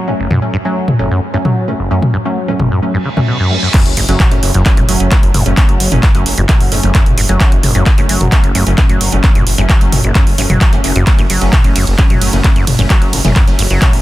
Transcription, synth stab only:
0.08 0.29 F#3 medium
0.08 0.29 A3 medium
0.08 0.29 C#4 loud
0.42 0.55 F#3 medium
0.42 0.55 A3 medium
0.42 0.55 C#4 loud
0.65 0.86 F#3 medium
0.65 0.86 A3 medium
0.65 0.86 C#4 loud
0.99 1.20 F#3 medium
0.99 1.20 A3 medium
0.99 1.20 C#4 loud
1.34 1.55 F#3 medium
1.34 1.55 A3 medium
1.34 1.55 C#4 loud
1.68 1.81 F#3 medium
1.68 1.81 A3 medium
1.68 1.81 C#4 medium
1.91 2.12 F#3 medium
1.91 2.12 A3 medium
1.91 2.12 C#4 loud
2.25 2.38 F#3 medium
2.25 2.38 A3 medium
2.25 2.38 C#4 medium
2.48 2.69 F#3 medium
2.48 2.69 A3 medium
2.48 2.69 C#4 loud
2.83 3.04 F#3 medium
2.83 3.04 A3 medium
2.83 3.04 C#4 loud
3.17 3.38 F#3 medium
3.17 3.38 A3 medium
3.17 3.38 C#4 loud
3.51 3.64 F#3 medium
3.51 3.64 A3 medium
3.51 3.64 C#4 medium
3.74 3.95 F#3 medium
3.74 3.95 A3 medium
3.74 3.95 C#4 loud
4.09 4.22 F#3 medium
4.09 4.22 A3 medium
4.09 4.22 C#4 loud
4.32 4.53 F#3 medium
4.32 4.53 A3 medium
4.32 4.53 C#4 loud
4.66 4.86 F#3 medium
4.66 4.86 A3 medium
4.66 4.86 C#4 loud
4.89 4.98 F#3 medium
4.89 4.98 A3 medium
4.89 4.98 C#4 medium
5.00 5.10 F#3 medium
5.00 5.10 A3 medium
5.00 5.10 C#4 medium
5.12 5.33 F#3 medium
5.12 5.33 A3 medium
5.12 5.33 C#4 medium
5.46 5.56 F#3 medium
5.46 5.56 A3 medium
5.46 5.56 C#4 medium
5.57 5.78 F#3 medium
5.57 5.78 A3 medium
5.57 5.78 C#4 loud
5.92 6.05 F#3 medium
5.92 6.05 A3 medium
5.92 6.05 C#4 loud
6.15 6.36 F#3 medium
6.15 6.36 A3 medium
6.15 6.36 C#4 loud
6.49 6.70 F#3 medium
6.49 6.70 A3 medium
6.49 6.70 C#4 loud
6.72 6.82 F#3 medium
6.72 6.82 A3 medium
6.72 6.82 C#4 medium
6.83 6.93 F#3 medium
6.83 6.93 A3 medium
6.83 6.93 C#4 medium
7.29 7.39 F#3 medium
7.29 7.39 A3 medium
7.29 7.39 C#4 medium
7.41 7.62 F#3 medium
7.41 7.62 A3 medium
7.41 7.62 C#4 loud
7.75 7.88 F#3 medium
7.75 7.88 A3 medium
7.75 7.88 C#4 loud
7.98 8.19 F#3 medium
7.98 8.19 A3 medium
7.98 8.19 C#4 loud
8.32 8.53 F#3 medium
8.32 8.53 A3 medium
8.32 8.53 C#4 loud
8.55 8.65 F#3 medium
8.55 8.65 A3 medium
8.55 8.65 C#4 medium
8.67 8.76 F#3 medium
8.67 8.76 A3 medium
8.67 8.76 C#4 medium
8.78 8.99 F#3 medium
8.78 8.99 C#4 medium
9.12 9.22 F#3 medium
9.12 9.22 A3 medium
9.12 9.22 C#4 medium
9.24 9.45 A3 medium
9.58 9.71 F#3 medium
9.58 9.71 A3 medium
9.58 9.71 C#4 loud
9.81 10.02 F#3 medium
9.81 10.02 A3 medium
9.81 10.02 C#4 loud
10.15 10.36 F#3 medium
10.15 10.36 A3 medium
10.15 10.36 C#4 loud
10.38 10.59 F#3 medium
10.38 10.59 A3 medium
10.38 10.59 C#4 medium
10.73 10.82 F#3 medium
10.73 10.82 A3 medium
10.73 10.82 C#4 loud
10.84 10.97 F#3 medium
10.84 10.97 A3 medium
10.84 10.97 C#4 medium
11.07 11.28 F#3 medium
11.07 11.28 A3 medium
11.07 11.28 C#4 loud
11.41 11.54 F#3 medium
11.41 11.54 A3 medium
11.41 11.54 C#4 loud
11.64 11.85 F#3 medium
11.64 11.85 A3 medium
11.64 11.85 C#4 loud
11.98 12.19 F#3 loud
11.98 12.19 A3 medium
11.98 12.19 C#4 loud
12.21 12.31 F#3 medium
12.21 12.31 A3 medium
12.21 12.31 C#4 medium
12.33 12.43 F#3 medium
12.33 12.43 A3 medium
12.33 12.43 C#4 medium
12.44 12.65 F#3 medium
12.44 12.65 A3 medium
12.44 12.65 C#4 loud
12.79 12.88 F#3 medium
12.79 12.88 A3 medium
12.79 12.88 C#4 medium
12.90 13.11 A3 medium
13.25 13.38 F#3 medium
13.25 13.38 A3 medium
13.25 13.38 C#4 loud
13.48 13.69 F#3 medium
13.48 13.69 A3 medium
13.48 13.69 C#4 loud
13.82 14.01 F#3 medium
13.82 14.01 A3 medium
13.82 14.01 C#4 loud

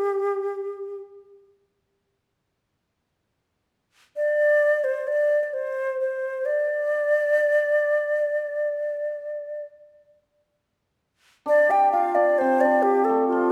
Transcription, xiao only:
0.00 1.00 G4 medium
4.16 4.85 D5 medium
4.84 5.09 C5 medium
5.07 5.43 D5 medium
5.43 5.55 D5 medium
5.53 5.97 C5 medium
6.00 6.47 C5 medium
6.45 9.65 D5 medium
11.48 11.72 D5 medium
11.71 11.91 G5 medium
11.92 12.16 F5 medium
12.15 12.40 D5 medium
12.38 12.62 C5 medium
12.61 12.84 D5 medium
12.82 13.06 G4 medium
13.04 13.27 A4 medium
13.28 13.52 F4 medium

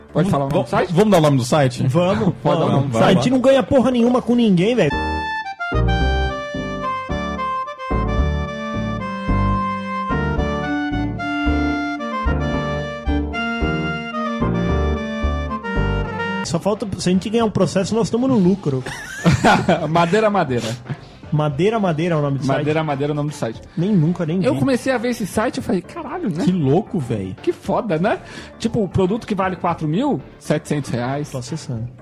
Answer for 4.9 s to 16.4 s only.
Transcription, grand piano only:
4.91 5.15 D#2 medium
4.91 5.15 D#3 medium
4.91 5.15 G3 soft
4.91 5.15 A#3 soft
4.91 5.15 G4 medium
5.72 5.96 A#1 medium
5.72 5.96 A#2 medium
5.72 5.95 D#3 medium
5.72 5.95 G3 medium
5.72 5.96 A#3 medium
5.72 5.96 G4 medium
6.00 6.24 C2 medium
6.00 6.24 C3 medium
6.00 6.23 D3 medium
6.00 6.23 G3 medium
6.00 6.23 C4 medium
6.00 6.24 G4 medium
6.54 6.77 G1 soft
6.54 6.77 G2 soft
6.54 6.77 D3 soft
6.54 6.77 G3 soft
6.54 6.77 C4 soft
6.54 6.77 G4 soft
7.09 7.32 D2 medium
7.09 7.32 D3 medium
7.09 7.32 F#3 medium
7.09 7.32 A3 soft
7.09 7.32 F#4 medium
7.90 8.14 A1 medium
7.90 8.14 A2 medium
7.90 8.14 D3 medium
7.90 8.14 F#3 medium
7.90 8.13 A3 medium
7.90 8.14 F#4 medium
8.18 8.41 D2 medium
8.18 8.42 D3 medium
8.18 8.41 F#3 soft
8.18 8.41 A3 soft
8.18 8.42 F#4 medium
8.74 8.96 A1 soft
8.74 8.96 A2 soft
8.74 8.96 D3 soft
8.74 8.96 F#3 soft
8.74 8.97 A3 soft
8.74 8.97 F#4 soft
9.28 9.51 G1 medium
9.28 9.51 G2 medium
9.28 9.51 D3 medium
9.28 9.51 G3 soft
9.28 9.51 A#3 soft
9.28 9.51 F4 medium
10.11 10.34 D2 medium
10.11 10.34 D3 medium
10.11 10.33 G3 soft
10.11 10.34 A#3 soft
10.11 10.34 F4 medium
10.38 10.61 D2 medium
10.38 10.61 D3 medium
10.38 10.61 F#3 soft
10.38 10.61 A3 soft
10.38 10.61 F#4 medium
10.92 11.15 A1 soft
10.92 11.15 A2 soft
10.92 11.14 D3 soft
10.92 11.15 F#3 soft
10.92 11.15 A3 soft
10.92 11.15 F#4 soft
11.47 11.69 D2 medium
11.47 11.69 D3 medium
11.47 11.69 A#3 soft
11.47 11.69 C4 soft
11.47 11.69 F4 medium
12.27 12.50 D2 medium
12.27 12.50 D3 medium
12.27 12.50 A#3 soft
12.27 12.50 C4 medium
12.27 12.50 F4 medium
12.53 12.76 D2 medium
12.53 12.76 D3 medium
12.53 12.76 G3 medium
12.53 12.76 A#3 soft
12.53 12.76 D4 medium
12.53 12.76 A4 medium
13.08 13.30 D2 soft
13.08 13.30 D3 soft
13.08 13.30 G3 soft
13.08 13.31 A#3 soft
13.08 13.30 D4 soft
13.08 13.31 A4 soft
13.61 13.84 D#2 medium
13.61 13.84 D#3 medium
13.61 13.84 F3 soft
13.61 13.84 A#3 soft
13.61 13.84 D#4 soft
13.61 13.84 G4 medium
14.41 14.65 A#1 medium
14.41 14.64 A#2 medium
14.41 14.64 F3 medium
14.41 14.64 A#3 medium
14.41 14.64 D#4 medium
14.41 14.65 G4 medium
14.68 14.92 D2 medium
14.68 14.92 D3 medium
14.68 14.92 G3 medium
14.68 14.92 A#3 soft
14.68 14.92 G4 medium
15.22 15.45 D2 soft
15.22 15.45 D3 soft
15.22 15.45 A3 soft
15.22 15.46 C4 soft
15.22 15.46 F#4 soft
15.75 15.99 G1 medium
15.75 15.99 G2 medium
15.75 15.99 D3 medium
15.75 15.99 G3 soft
15.75 15.99 A#3 soft
15.75 16.00 G4 medium

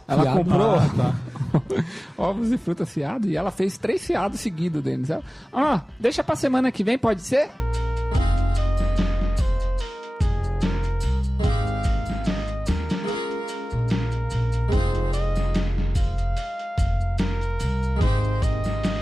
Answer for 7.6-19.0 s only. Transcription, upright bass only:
7.60 8.12 A#1 medium
8.15 9.76 F1 loud
10.21 10.99 F1 medium
11.03 11.40 C2 medium
11.44 12.64 G#1 loud
12.68 12.87 D#2 medium
13.72 14.31 A#1 medium
14.32 14.68 A#1 medium
14.72 16.33 F1 loud
16.78 17.57 F1 medium
17.61 17.97 C2 medium
18.01 19.02 G#1 loud

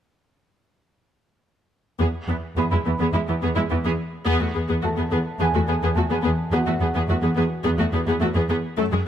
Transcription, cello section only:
2.01 2.06 E2 soft
2.29 2.35 E2 soft
2.57 2.63 E2 soft
2.71 2.77 E2 soft
2.85 2.91 E2 soft
2.99 3.05 E2 medium
3.14 3.19 E2 soft
3.28 3.34 E2 soft
3.42 3.48 E2 medium
3.56 3.62 E2 soft
3.70 3.76 E2 soft
3.85 3.91 E2 medium
4.27 4.40 E2 medium
4.41 4.47 E2 soft
4.55 4.61 E2 soft
4.69 4.75 E2 soft
4.83 4.89 E2 soft
4.98 5.03 E2 soft
5.12 5.18 E2 soft
5.40 5.46 E2 medium
5.54 5.60 E2 soft
5.68 5.74 E2 soft
5.82 5.88 E2 soft
5.96 6.02 E2 soft
6.10 6.16 E2 soft
6.24 6.30 E2 medium
6.52 6.58 E2 medium
6.67 6.72 E2 soft
6.80 6.86 E2 soft
6.94 7.00 E2 soft
7.08 7.14 E2 soft
7.23 7.29 E2 soft
7.37 7.43 E2 medium
7.65 7.71 E2 medium
7.79 7.85 E2 soft
7.93 7.99 E2 soft
8.07 8.13 E2 soft
8.22 8.28 E2 soft
8.36 8.42 E2 soft
8.50 8.56 E2 medium
8.78 8.84 F#2 medium
8.92 8.98 F#2 soft

